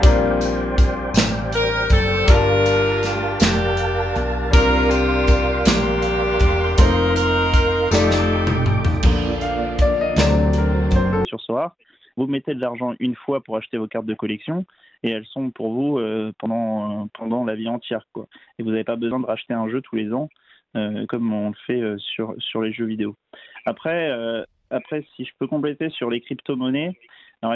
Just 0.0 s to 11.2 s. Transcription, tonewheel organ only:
0, 0, Header, 1, 2, 480
1, 0, Start_track
1, 0, Key_signature, -2, "major"
1, 0, Tempo, 750939
1, 20, Time_signature, 6, 3, 24, 8
1, 7191, End_track
2, 0, Start_track
2, 0, Title_t, "Tonewheel organ"
2, 0, Program_c, 0, 16
2, 0, Note_on_c, 0, 67, 58
2, 18, Note_on_c, 0, 74, 53
2, 20, Note_on_c, 0, 79, 60
2, 22, Note_on_c, 0, 72, 56
2, 1443, Note_off_c, 0, 74, 0
2, 1444, Note_off_c, 0, 79, 0
2, 1445, Note_off_c, 0, 72, 0
2, 1463, Note_on_c, 0, 70, 57
2, 1463, Note_on_c, 0, 81, 73
2, 1465, Note_on_c, 0, 77, 54
2, 2869, Note_off_c, 0, 67, 0
2, 2885, Note_off_c, 0, 81, 0
2, 2897, Note_on_c, 0, 84, 74
2, 2899, Note_on_c, 0, 74, 57
2, 4323, Note_off_c, 0, 74, 0
2, 4333, Note_on_c, 0, 63, 60
2, 5034, Note_off_c, 0, 70, 0
2, 5035, Note_off_c, 0, 77, 0
2, 5036, Note_off_c, 0, 84, 0
2, 5051, Note_on_c, 0, 69, 64
2, 5054, Note_on_c, 0, 79, 59
2, 5054, Note_on_c, 0, 86, 70
2, 5762, Note_off_c, 0, 63, 0
2, 5768, Note_off_c, 0, 69, 0
2, 5769, Note_off_c, 0, 79, 0
2, 5769, Note_off_c, 0, 86, 0
2, 5778, Note_on_c, 0, 74, 53
2, 5780, Note_on_c, 0, 65, 47
2, 5781, Note_on_c, 0, 58, 51
2, 5783, Note_on_c, 0, 62, 45
2, 6492, Note_off_c, 0, 74, 0
2, 6493, Note_off_c, 0, 65, 0
2, 6494, Note_off_c, 0, 58, 0
2, 6508, Note_on_c, 0, 54, 58
2, 6508, Note_on_c, 0, 72, 61
2, 6511, Note_on_c, 0, 66, 55
2, 7191, Note_off_c, 0, 54, 0
2, 7191, Note_off_c, 0, 62, 0
2, 7191, Note_off_c, 0, 66, 0
2, 7191, Note_off_c, 0, 72, 0
2, 7191, End_track
0, 0, End_of_file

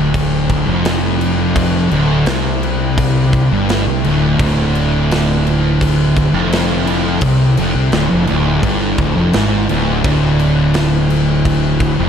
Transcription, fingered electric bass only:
0, 0, Header, 1, 2, 480
1, 0, Start_track
1, 0, Key_signature, -1, "minor"
1, 0, Tempo, 706714
1, 1063, Time_signature, 4, 2, 24, 8
1, 8205, End_track
2, 0, Start_track
2, 0, Title_t, "Fingered electric bass"
2, 0, Program_c, 0, 33
2, 0, Note_on_c, 0, 26, 89
2, 435, Note_off_c, 0, 26, 0
2, 466, Note_on_c, 0, 29, 101
2, 1279, Note_off_c, 0, 29, 0
2, 1301, Note_on_c, 0, 26, 89
2, 1526, Note_off_c, 0, 26, 0
2, 1542, Note_on_c, 0, 36, 88
2, 2357, Note_off_c, 0, 36, 0
2, 2392, Note_on_c, 0, 31, 93
2, 2612, Note_off_c, 0, 31, 0
2, 2626, Note_on_c, 0, 36, 108
2, 2737, Note_off_c, 0, 36, 0
2, 2748, Note_on_c, 0, 26, 106
2, 2970, Note_off_c, 0, 26, 0
2, 2986, Note_on_c, 0, 26, 103
2, 4279, Note_off_c, 0, 26, 0
2, 4300, Note_on_c, 0, 29, 94
2, 4876, Note_off_c, 0, 29, 0
2, 4903, Note_on_c, 0, 36, 91
2, 5127, Note_off_c, 0, 36, 0
2, 5152, Note_on_c, 0, 29, 88
2, 5261, Note_off_c, 0, 29, 0
2, 5264, Note_on_c, 0, 36, 105
2, 5376, Note_off_c, 0, 36, 0
2, 5390, Note_on_c, 0, 26, 100
2, 5500, Note_off_c, 0, 26, 0
2, 5517, Note_on_c, 0, 29, 95
2, 5623, Note_off_c, 0, 29, 0
2, 5640, Note_on_c, 0, 26, 101
2, 5856, Note_off_c, 0, 26, 0
2, 5862, Note_on_c, 0, 31, 100
2, 6087, Note_off_c, 0, 31, 0
2, 6106, Note_on_c, 0, 26, 101
2, 6217, Note_off_c, 0, 26, 0
2, 6228, Note_on_c, 0, 29, 98
2, 6338, Note_off_c, 0, 29, 0
2, 6352, Note_on_c, 0, 32, 105
2, 6572, Note_off_c, 0, 32, 0
2, 6594, Note_on_c, 0, 26, 100
2, 6813, Note_off_c, 0, 26, 0
2, 6822, Note_on_c, 0, 26, 92
2, 8114, Note_off_c, 0, 26, 0
2, 8150, Note_on_c, 0, 29, 97
2, 8205, Note_off_c, 0, 29, 0
2, 8205, End_track
0, 0, End_of_file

